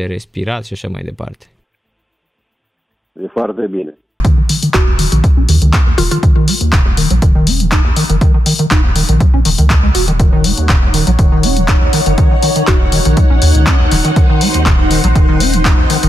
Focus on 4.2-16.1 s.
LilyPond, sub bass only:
\new Staff \with { instrumentName = "Sub bass" } { \clef bass \time 4/4 \key c \phrygian \tempo 4 = 121 r4 ees,,8. bes,,16 r16 bes,,16 ees,16 des,16 r8 ees,,16 r16 | r4 ees,,8. bes,,16 ees,,4~ ees,,16 r8 ges,,16 | r4 ees,,8. bes,,16 r16 bes,,16 ees,,16 des,8. ees,,8~ | ees,,8. r16 ees,,8. bes,,16 ees,,4~ ees,,16 r8 ges,,16 |
r4 ees,,8. bes,,16 r16 bes,,16 ees,16 des,16 r8 ees,,16 r16 | r4 ees,,8. bes,,16 ees,,4~ ees,,16 r8 ges,,16 | }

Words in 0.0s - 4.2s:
respirat și așa mai departe. E foarte bine.